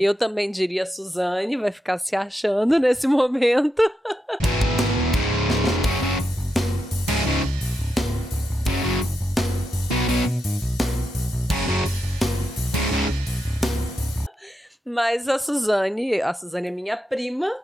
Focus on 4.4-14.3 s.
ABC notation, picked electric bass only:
X:1
M:4/4
L:1/8
Q:1/4=170
K:Gb
V:1 name="Picked electric bass" clef=bass
^G,,, G,,, G,,, E,,, D,,, D,,, D,,, F,,, | G,,, G,,, G,,, G,,, G,,,2 G,,, D,,, | D,,, D,, C,, D,,, D,,,2 D,,, D,,, | G,,, G,,, G,,, G,,, G,,,2 G,,, C,, |
C,, C, A,, C,, C,,2 C,, C,, | G,,, G,,, G,,, G,,, G,,,2 C,, D,,, | D,,, D,, C,, D,,, D,,,2 D,,, D,,, |]